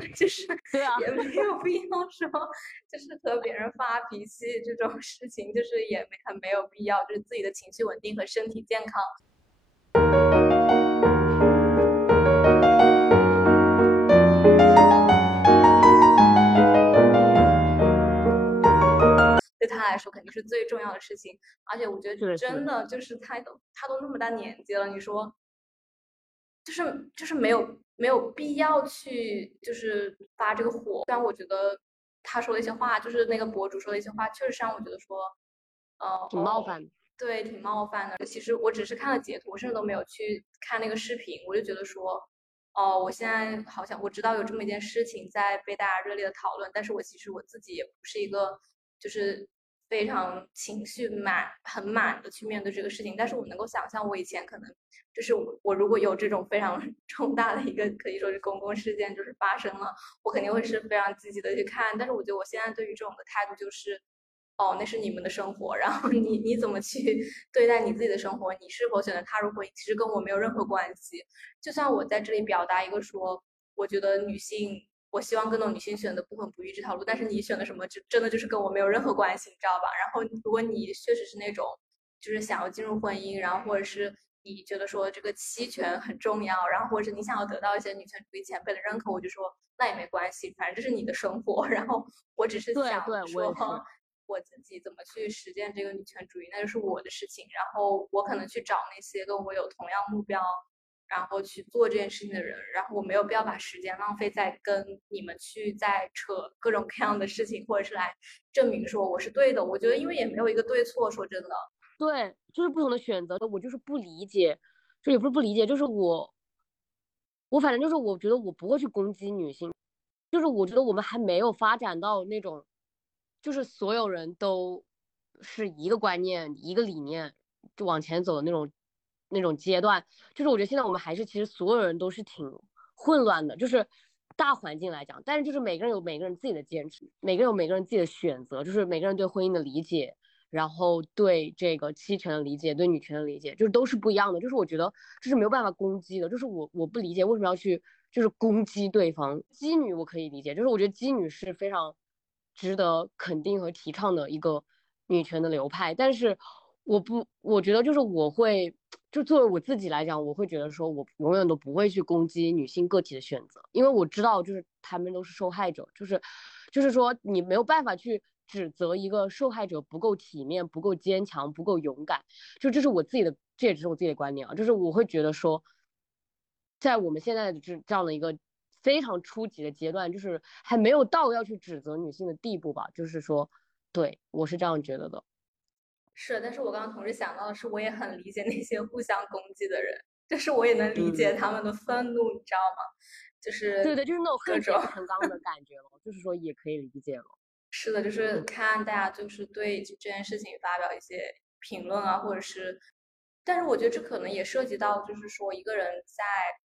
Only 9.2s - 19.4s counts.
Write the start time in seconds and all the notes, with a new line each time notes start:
9.95 D#2 A#4
10.13 C#5
10.32 A#3 D#4 F#4 D#5
10.50 F5
10.69 A#3 D#4 F#4 F#5
11.03 D#2 A#4
11.40 A#3 D4 G#4
11.77 A#3 D4 G#4
12.09 D#2 A#4
12.26 C#5
12.44 A#3 D#4 F#4 D#5
12.62 F5
12.79 A#3 D#4 F#4 F#5
13.11 F#2 A#4
13.45 A#3 D#4 F#4
13.78 A#3 D#4 F#4
14.09 F2 D5
14.44 G#3 D4 G#4
14.59 F5
14.77 G#3 D4 G#4 A#5
14.91 G#5
15.09 F#2 F#5
15.45 A#3 D#4 F#4 G#5
15.64 A#5
15.83 A#3 D#4 F#4 B5
16.02 A#5
16.18 G#2 G#5
16.36 F#5
16.55 G#3 D#4 B4 F5
16.74 D#5
16.94 A#2 G#3 B3 A#4 D5
17.14 F5
17.35 D#2 F5
17.79 F#3 A#3 A#4 D#5
18.25 F#3 A#3 A#4
18.64 D#2 A#4 A#5
18.81 C#5 C#6
18.99 A#3 A#4 D#5 D#6
19.18 F5 F6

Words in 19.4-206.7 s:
对他来说肯定是最重要的事情。而且我觉得真的就是他都他都那么大年纪了，你说，就是就是没有没有必要去就是发这个火。虽然我觉得他说的一些话，就是那个博主说的一些话，确实让我觉得说，呃，挺冒犯。对，挺冒犯的。其实我只是看了截图，我甚至都没有去看那个视频。我就觉得说，哦，我现在好像我知道有这么一件事情在被大家热烈的讨论，但是我其实我自己也不是一个就是非常情绪满、很满的去面对这个事情。但是我能够想象，我以前可能就是我如果有这种非常 重大的一个可以说是公共事件就是发生了，我肯定会是非常积极的去看。但是我觉得我现在对于这种的态度就是。哦，那是你们的生活，然后你你怎么去对待你自己的生活？你是否选择踏入婚姻，其实跟我没有任何关系。就算我在这里表达一个说，我觉得女性，我希望更多女性选择不婚不育这条路，但是你选的什么，就真的就是跟我没有任何关系，你知道吧？然后如果你确实是那种，就是想要进入婚姻，然后或者是你觉得说这个期权很重要，然后或者是你想要得到一些女权主义前辈的认可，我就说那也没关系，反正这是你的生活。然后我只是想说。我我自己怎么去实践这个女权主义，那就是我的事情。然后我可能去找那些跟我有同样目标，然后去做这件事情的人。然后我没有必要把时间浪费在跟你们去在扯各种各样的事情，或者是来证明说我是对的。我觉得，因为也没有一个对错。说真的，对，就是不同的选择。我就是不理解，就也不是不理解，就是我，我反正就是我觉得我不会去攻击女性，就是我觉得我们还没有发展到那种。就是所有人都是一个观念、一个理念就往前走的那种那种阶段。就是我觉得现在我们还是其实所有人都是挺混乱的，就是大环境来讲。但是就是每个人有每个人自己的坚持，每个人有每个人自己的选择，就是每个人对婚姻的理解，然后对这个妻权的理解，对女权的理解，就是都是不一样的。就是我觉得这是没有办法攻击的。就是我我不理解为什么要去就是攻击对方。妓女我可以理解，就是我觉得妓女是非常。值得肯定和提倡的一个女权的流派，但是我不，我觉得就是我会，就作为我自己来讲，我会觉得说我永远都不会去攻击女性个体的选择，因为我知道就是他们都是受害者，就是就是说你没有办法去指责一个受害者不够体面、不够坚强、不够勇敢，就这是我自己的，这也只是我自己的观点啊，就是我会觉得说，在我们现在的这这样的一个。非常初级的阶段，就是还没有到要去指责女性的地步吧。就是说，对我是这样觉得的。是，但是我刚刚同时想到的是，我也很理解那些互相攻击的人，就是我也能理解他们的愤怒，你知道吗？就是对对，就是那种恨铁不成钢的感觉了。就是说，也可以理解了。是的，就是看大家就是对这件事情发表一些评论啊，或者是，但是我觉得这可能也涉及到，就是说一个人在。